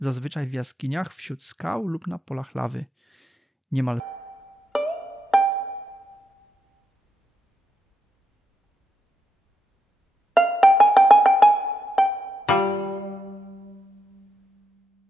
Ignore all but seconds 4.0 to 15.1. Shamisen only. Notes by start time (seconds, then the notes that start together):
Already playing: G5
4.23 F#5
4.36 F5
4.75 F5
5.34 G5
10.37 F5
10.63 G5
10.80 G#5
10.97 G5
11.11 G#5
11.26 G5
11.42 G#5
11.98 G5
12.50 F4
13.09 F#4
13.47 G4